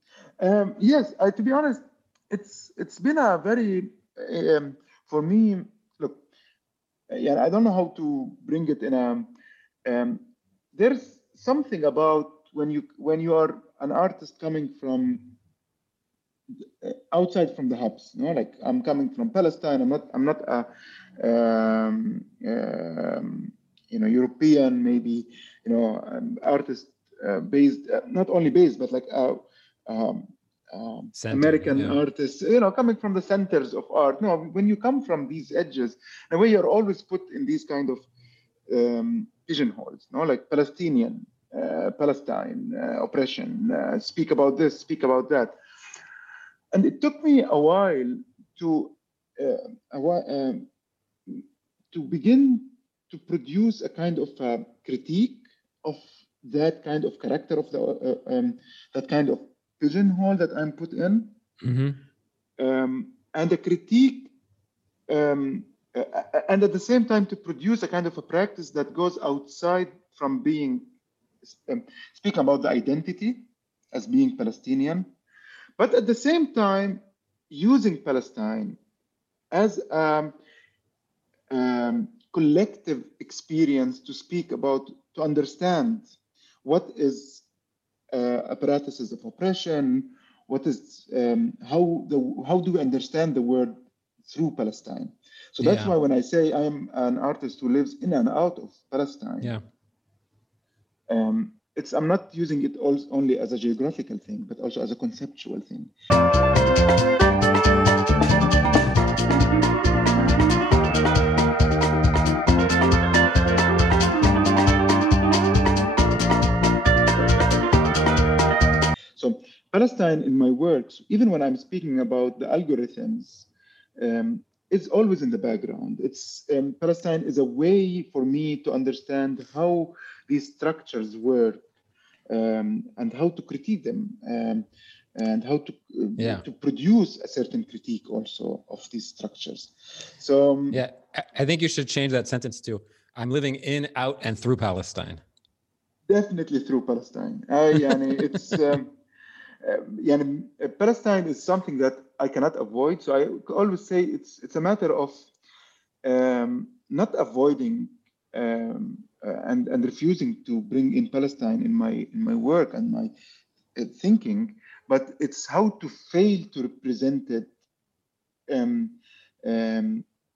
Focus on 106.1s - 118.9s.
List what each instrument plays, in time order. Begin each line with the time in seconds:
Already playing: fingered electric bass F2, tonewheel organ C5 F5 A5
106.10 steel-string acoustic guitar A3 C4 F4, clean electric guitar C5, alto saxophone D5, cross-stick, closed hi-hat, low agogo, shekere
106.31 fingered electric bass C2, clean electric guitar C5, kick, shekere
106.43 clean electric guitar A5
106.53 steel-string acoustic guitar A3 C4, clean electric guitar C5, alto saxophone C5, muted steel-string acoustic guitar stroke, cross-stick, closed hi-hat, low agogo, shekere
106.65 steel-string acoustic guitar C4 F4, clean electric guitar C6, shekere
106.76 fingered electric bass F2, clean electric guitar C5, kick, shekere
106.88 clean electric guitar F5, cross-stick, low agogo
106.98 steel-string acoustic guitar A3 C4 F4, clean electric guitar C5, closed hi-hat, shekere
107.19 fingered electric bass G2, steel-string acoustic guitar A3 D4 G4, alto saxophone G4, clean electric guitar D5, tonewheel organ D5 G5, kick, cross-stick, low agogo, shekere
107.32 clean electric guitar G5
107.42 steel-string acoustic guitar A3 G4, alto saxophone A4, clean electric guitar D5, closed hi-hat, shekere
107.54 clean electric guitar A5, cross-stick, low agogo
107.64 fingered electric bass G2, steel-string acoustic guitar A3 D4 G4, clean electric guitar D5, kick, shekere
107.77 muted clean electric guitar stroke
107.86 steel-string acoustic guitar A3 D4 G4, clean electric guitar D5, cross-stick, closed hi-hat, low agogo, shekere
107.97 shekere
108.07 fingered electric bass D2, clean electric guitar A4, kick, high tom, shekere
108.20 clean electric guitar A5, snare
108.29 steel-string acoustic guitar A3 D4 G4, clean electric guitar D5, mid tom, low agogo, shekere
108.41 steel-string acoustic guitar D4 G4, clean electric guitar D6, mid tom, shekere
108.51 fingered electric bass D2, clean electric guitar D5, kick, shekere
108.63 clean electric guitar G5, mid tom, low agogo
108.72 fingered electric bass C2, steel-string acoustic guitar A3 D4 G4, clean electric guitar D5, snare, shekere
108.87 floor tom
108.95 fingered electric bass A#1, steel-string acoustic guitar F3 A#3 F4, tonewheel organ D5 F5 A#5, muted steel-string acoustic guitar stroke, kick, cross-stick, low agogo, shekere
109.07 shekere
109.17 fingered electric bass A#1, steel-string acoustic guitar F3 A#3 D4 F4, closed hi-hat, shekere
109.28 steel-string acoustic guitar A#3 D4 F4, clean electric guitar C#4, cross-stick, low agogo
109.40 clean electric guitar D4, kick, shekere
109.52 clean electric guitar D#4
109.60 steel-string acoustic guitar F3 A#3 D4 F4, clean electric guitar F4, cross-stick, closed hi-hat, low agogo, shekere
109.74 clean electric guitar F#4
109.84 fingered electric bass A#1, clean electric guitar F4, kick, shekere
109.94 steel-string acoustic guitar A#3 D4 F4, clean electric guitar D4
110.06 clean electric guitar A#3, cross-stick, closed hi-hat, low agogo, shekere
110.17 steel-string acoustic guitar A#3 D4 F4, clean electric guitar C4
110.28 clean electric guitar D4, kick, shekere
110.39 clean electric guitar D#4, kick, cross-stick, low agogo
110.49 steel-string acoustic guitar F3 A#3 D4 F4, clean electric guitar F4, closed hi-hat, shekere
110.61 clean electric guitar F#4
110.71 fingered electric bass D#2, steel-string acoustic guitar F3 A#3 D#4 G4, clean electric guitar G4, tonewheel organ D#5 G5, kick, cross-stick, low agogo, shekere
110.84 clean electric guitar A4, shekere
110.92 fingered electric bass D#2, steel-string acoustic guitar F3 A#3 D#4 G4, clean electric guitar A#4, closed hi-hat, shekere
111.04 steel-string acoustic guitar A#3 D#4 G4, clean electric guitar B4, cross-stick, low agogo
111.15 clean electric guitar A#4, kick, shekere
111.36 steel-string acoustic guitar F3 A#3 D#4 G4, cross-stick, closed hi-hat, low agogo, shekere
111.60 fingered electric bass D#2, kick, shekere
111.71 steel-string acoustic guitar A#3 D#4 G4, shekere
111.81 cross-stick, closed hi-hat, low agogo, shekere
111.93 steel-string acoustic guitar A#3 D#4 G4
112.04 kick, shekere
112.14 kick, cross-stick, low agogo
112.24 steel-string acoustic guitar F3 A#3 D#4 G4, closed hi-hat, shekere
112.47 fingered electric bass F2, steel-string acoustic guitar F3 A3 C4 F4, tonewheel organ C5 A5, kick, cross-stick, low agogo, shekere
112.59 clean electric guitar A#4, shekere
112.69 fingered electric bass F2, steel-string acoustic guitar F3 A3 C4 F4, clean electric guitar A4, closed hi-hat, shekere
112.79 steel-string acoustic guitar A3 C4 F4, clean electric guitar G4, cross-stick, low agogo
112.92 clean electric guitar A4, kick, shekere
113.03 clean electric guitar C5
113.12 steel-string acoustic guitar F3 A3 C4 F4, clean electric guitar D5, cross-stick, closed hi-hat, low agogo, shekere
113.25 clean electric guitar B4
113.35 fingered electric bass F2, clean electric guitar C5, kick, shekere
113.45 steel-string acoustic guitar A3 C4 F4, clean electric guitar A#4, shekere
113.57 clean electric guitar A4, cross-stick, closed hi-hat, low agogo, shekere
113.68 steel-string acoustic guitar A3 C4 F4, clean electric guitar G4
113.79 clean electric guitar A4, kick, shekere
113.90 clean electric guitar G4, kick, cross-stick, low agogo
113.99 steel-string acoustic guitar F3 A3 C4 F4, clean electric guitar F4, closed hi-hat, shekere
114.14 clean electric guitar D#4
114.21 fingered electric bass G2, steel-string acoustic guitar A3 D4 G4, clean electric guitar D4, tonewheel organ D5 G5, kick, cross-stick, low agogo, shekere
114.35 clean electric guitar D#4
114.44 fingered electric bass G2, steel-string acoustic guitar A3 D4 G4, clean electric guitar F4, closed hi-hat, shekere
114.56 steel-string acoustic guitar D4 G4, clean electric guitar G4, cross-stick, low agogo, shekere
114.67 clean electric guitar A4, kick, shekere
114.79 clean electric guitar G4
114.89 steel-string acoustic guitar A3 D4 G4, clean electric guitar F4, cross-stick, closed hi-hat, low agogo, shekere
115.00 clean electric guitar D#4, shekere
115.11 fingered electric bass G2, clean electric guitar D4, kick, shekere
115.22 steel-string acoustic guitar D4 G4, clean electric guitar D#4
115.32 clean electric guitar F4, cross-stick, closed hi-hat, low agogo, shekere
115.43 steel-string acoustic guitar D4 G4, clean electric guitar G4, shekere
115.54 clean electric guitar A4, kick, shekere
115.65 kick, cross-stick, low agogo, shekere
115.76 steel-string acoustic guitar A3 D4 G4, closed hi-hat, shekere
115.97 fingered electric bass A#1, steel-string acoustic guitar F3 A#3 D4 F4, tonewheel organ F5 A#5, kick, cross-stick, low agogo, shekere
116.11 shekere
116.18 fingered electric bass A#1, steel-string acoustic guitar F3 A#3 D4 F4, closed hi-hat, shekere
116.29 steel-string acoustic guitar A#3 D4 F4, cross-stick, low agogo
116.42 kick, shekere
116.62 steel-string acoustic guitar F3 A#3 D4 F4, cross-stick, closed hi-hat, low agogo, shekere
116.85 fingered electric bass A#1, clean electric guitar D5, kick, shekere
116.96 steel-string acoustic guitar A#3 D4 F4, shekere
117.07 clean electric guitar C5, cross-stick, closed hi-hat, low agogo, shekere
117.17 steel-string acoustic guitar A#3 D4 F4, clean electric guitar A4
117.28 clean electric guitar A#4, kick, shekere
117.40 clean electric guitar C5, kick, cross-stick, low agogo
117.51 steel-string acoustic guitar A#3 D4 F4, clean electric guitar A4, closed hi-hat, shekere
117.63 clean electric guitar F4
117.72 fingered electric bass D#2, steel-string acoustic guitar F3 A#3 D#4 G4, clean electric guitar G4, tonewheel organ D#5 F5 G5, kick, cross-stick, low agogo, shekere
117.85 clean electric guitar A4, shekere
117.93 fingered electric bass D#2, steel-string acoustic guitar F3 A#3 D#4 G4, clean electric guitar A#4, closed hi-hat, shekere
118.04 steel-string acoustic guitar A#3 D#4 G4, clean electric guitar B4, cross-stick, low agogo
118.17 clean electric guitar A#4, kick, shekere
118.38 steel-string acoustic guitar F3 A#3 D#4 G4, cross-stick, closed hi-hat, low agogo, shekere
118.51 clean electric guitar D#5
118.61 fingered electric bass D#2, kick, shekere
118.73 steel-string acoustic guitar A#3 D#4, shekere
118.82 cross-stick, closed hi-hat, low agogo, shekere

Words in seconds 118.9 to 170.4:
So Palestine in my works, even when I'm speaking about the algorithms, um, it's always in the background. It's um, Palestine is a way for me to understand how these structures work um, and how to critique them um, and how to uh, yeah. to produce a certain critique also of these structures. So um, yeah, I think you should change that sentence to "I'm living in, out, and through Palestine." Definitely through Palestine. Uh, yani it's. Um, uh, Palestine is something that I cannot avoid. So I always say it's it's a matter of um, not avoiding um, uh, and and refusing to bring in Palestine in my in my work and my uh, thinking, but it's how to fail to represent it um, um,